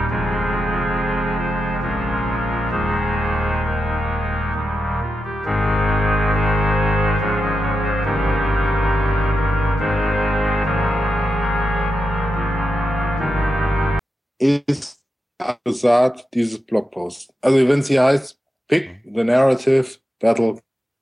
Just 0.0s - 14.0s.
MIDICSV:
0, 0, Header, 1, 2, 480
1, 0, Start_track
1, 0, Key_signature, -4, "major"
1, 0, Tempo, 874636
1, 47, Time_signature, 3, 2, 24, 8
1, 1008, Tempo, 910470
1, 2928, Tempo, 877193
1, 3408, Tempo, 853485
1, 7704, End_track
2, 0, Start_track
2, 0, Title_t, "Pipe organ"
2, 0, Program_c, 0, 19
2, 54, Note_on_c, 0, 68, 101
2, 55, Note_on_c, 0, 29, 67
2, 55, Note_on_c, 0, 60, 75
2, 56, Note_on_c, 0, 41, 66
2, 57, Note_on_c, 0, 53, 55
2, 57, Note_on_c, 0, 56, 53
2, 58, Note_on_c, 0, 65, 70
2, 748, Note_off_c, 0, 68, 0
2, 749, Note_off_c, 0, 60, 0
2, 750, Note_off_c, 0, 65, 0
2, 763, Note_on_c, 0, 72, 88
2, 969, Note_off_c, 0, 72, 0
2, 989, Note_off_c, 0, 29, 0
2, 990, Note_off_c, 0, 41, 0
2, 990, Note_off_c, 0, 56, 0
2, 991, Note_off_c, 0, 53, 0
2, 1000, Note_on_c, 0, 46, 62
2, 1001, Note_on_c, 0, 61, 67
2, 1001, Note_on_c, 0, 70, 94
2, 1002, Note_on_c, 0, 53, 51
2, 1002, Note_on_c, 0, 56, 53
2, 1003, Note_on_c, 0, 34, 62
2, 1004, Note_on_c, 0, 65, 68
2, 1460, Note_off_c, 0, 56, 0
2, 1462, Note_off_c, 0, 46, 0
2, 1463, Note_off_c, 0, 53, 0
2, 1463, Note_off_c, 0, 61, 0
2, 1463, Note_off_c, 0, 70, 0
2, 1464, Note_off_c, 0, 34, 0
2, 1464, Note_off_c, 0, 65, 0
2, 1469, Note_on_c, 0, 27, 58
2, 1469, Note_on_c, 0, 72, 90
2, 1470, Note_on_c, 0, 39, 58
2, 1470, Note_on_c, 0, 51, 47
2, 1470, Note_on_c, 0, 56, 49
2, 1470, Note_on_c, 0, 58, 47
2, 1470, Note_on_c, 0, 68, 70
2, 1473, Note_on_c, 0, 63, 71
2, 1948, Note_off_c, 0, 72, 0
2, 1949, Note_off_c, 0, 68, 0
2, 1950, Note_off_c, 0, 63, 0
2, 1964, Note_on_c, 0, 63, 52
2, 1965, Note_on_c, 0, 70, 74
2, 2422, Note_off_c, 0, 27, 0
2, 2423, Note_off_c, 0, 39, 0
2, 2423, Note_off_c, 0, 51, 0
2, 2423, Note_off_c, 0, 56, 0
2, 2423, Note_off_c, 0, 58, 0
2, 2432, Note_off_c, 0, 63, 0
2, 2433, Note_off_c, 0, 70, 0
2, 2436, Note_on_c, 0, 39, 59
2, 2436, Note_on_c, 0, 58, 51
2, 2438, Note_on_c, 0, 27, 57
2, 2438, Note_on_c, 0, 51, 53
2, 2440, Note_on_c, 0, 55, 49
2, 2676, Note_off_c, 0, 27, 0
2, 2676, Note_off_c, 0, 39, 0
2, 2676, Note_off_c, 0, 58, 0
2, 2677, Note_off_c, 0, 51, 0
2, 2677, Note_off_c, 0, 55, 0
2, 2681, Note_on_c, 0, 65, 91
2, 2787, Note_off_c, 0, 65, 0
2, 2805, Note_on_c, 0, 67, 86
2, 2908, Note_off_c, 0, 67, 0
2, 2913, Note_on_c, 0, 32, 65
2, 2914, Note_on_c, 0, 51, 53
2, 2914, Note_on_c, 0, 68, 105
2, 2916, Note_on_c, 0, 44, 69
2, 2917, Note_on_c, 0, 56, 54
2, 2917, Note_on_c, 0, 60, 75
2, 2918, Note_on_c, 0, 63, 76
2, 3386, Note_off_c, 0, 68, 0
2, 3388, Note_off_c, 0, 60, 0
2, 3388, Note_off_c, 0, 63, 0
2, 3399, Note_on_c, 0, 63, 83
2, 3400, Note_on_c, 0, 68, 81
2, 3402, Note_on_c, 0, 72, 108
2, 3859, Note_off_c, 0, 32, 0
2, 3859, Note_off_c, 0, 51, 0
2, 3860, Note_off_c, 0, 44, 0
2, 3861, Note_off_c, 0, 56, 0
2, 3870, Note_off_c, 0, 63, 0
2, 3870, Note_off_c, 0, 68, 0
2, 3871, Note_off_c, 0, 72, 0
2, 3883, Note_on_c, 0, 53, 57
2, 3883, Note_on_c, 0, 56, 57
2, 3884, Note_on_c, 0, 73, 105
2, 3885, Note_on_c, 0, 32, 72
2, 3885, Note_on_c, 0, 61, 60
2, 3885, Note_on_c, 0, 68, 84
2, 3886, Note_on_c, 0, 44, 66
2, 3889, Note_on_c, 0, 65, 82
2, 3988, Note_off_c, 0, 68, 0
2, 3988, Note_off_c, 0, 73, 0
2, 3991, Note_off_c, 0, 65, 0
2, 4009, Note_on_c, 0, 75, 99
2, 4110, Note_off_c, 0, 75, 0
2, 4123, Note_on_c, 0, 73, 106
2, 4228, Note_off_c, 0, 73, 0
2, 4241, Note_on_c, 0, 72, 95
2, 4347, Note_off_c, 0, 72, 0
2, 4352, Note_off_c, 0, 53, 0
2, 4352, Note_off_c, 0, 56, 0
2, 4352, Note_off_c, 0, 61, 0
2, 4353, Note_off_c, 0, 32, 0
2, 4354, Note_off_c, 0, 44, 0
2, 4358, Note_on_c, 0, 31, 64
2, 4360, Note_on_c, 0, 51, 52
2, 4360, Note_on_c, 0, 58, 52
2, 4361, Note_on_c, 0, 67, 75
2, 4361, Note_on_c, 0, 70, 96
2, 4362, Note_on_c, 0, 63, 74
2, 4363, Note_on_c, 0, 61, 52
2, 4364, Note_on_c, 0, 43, 64
2, 5074, Note_off_c, 0, 63, 0
2, 5074, Note_off_c, 0, 67, 0
2, 5074, Note_off_c, 0, 70, 0
2, 5101, Note_on_c, 0, 70, 87
2, 5305, Note_off_c, 0, 70, 0
2, 5312, Note_off_c, 0, 31, 0
2, 5313, Note_off_c, 0, 51, 0
2, 5313, Note_off_c, 0, 58, 0
2, 5314, Note_off_c, 0, 61, 0
2, 5315, Note_off_c, 0, 43, 0
2, 5339, Note_on_c, 0, 56, 59
2, 5341, Note_on_c, 0, 44, 65
2, 5343, Note_on_c, 0, 68, 77
2, 5344, Note_on_c, 0, 51, 54
2, 5344, Note_on_c, 0, 60, 57
2, 5344, Note_on_c, 0, 72, 97
2, 5345, Note_on_c, 0, 32, 64
2, 5347, Note_on_c, 0, 63, 78
2, 5807, Note_off_c, 0, 56, 0
2, 5808, Note_off_c, 0, 44, 0
2, 5809, Note_off_c, 0, 60, 0
2, 5809, Note_off_c, 0, 68, 0
2, 5810, Note_off_c, 0, 32, 0
2, 5810, Note_off_c, 0, 51, 0
2, 5810, Note_off_c, 0, 72, 0
2, 5811, Note_off_c, 0, 63, 0
2, 5826, Note_on_c, 0, 53, 53
2, 5826, Note_on_c, 0, 73, 104
2, 5827, Note_on_c, 0, 32, 64
2, 5827, Note_on_c, 0, 44, 64
2, 5827, Note_on_c, 0, 58, 54
2, 5828, Note_on_c, 0, 68, 80
2, 5829, Note_on_c, 0, 70, 75
2, 6522, Note_off_c, 0, 73, 0
2, 6523, Note_off_c, 0, 68, 0
2, 6523, Note_off_c, 0, 70, 0
2, 6539, Note_on_c, 0, 70, 93
2, 6743, Note_off_c, 0, 70, 0
2, 6762, Note_off_c, 0, 58, 0
2, 6774, Note_on_c, 0, 58, 70
2, 6776, Note_on_c, 0, 61, 72
2, 6776, Note_on_c, 0, 65, 96
2, 7237, Note_off_c, 0, 53, 0
2, 7238, Note_off_c, 0, 32, 0
2, 7238, Note_off_c, 0, 44, 0
2, 7240, Note_off_c, 0, 58, 0
2, 7241, Note_off_c, 0, 61, 0
2, 7241, Note_off_c, 0, 65, 0
2, 7252, Note_on_c, 0, 43, 64
2, 7253, Note_on_c, 0, 63, 75
2, 7254, Note_on_c, 0, 51, 56
2, 7254, Note_on_c, 0, 58, 71
2, 7255, Note_on_c, 0, 31, 61
2, 7257, Note_on_c, 0, 67, 99
2, 7704, Note_off_c, 0, 31, 0
2, 7704, Note_off_c, 0, 43, 0
2, 7704, Note_off_c, 0, 51, 0
2, 7704, Note_off_c, 0, 58, 0
2, 7704, Note_off_c, 0, 63, 0
2, 7704, Note_off_c, 0, 67, 0
2, 7704, End_track
0, 0, End_of_file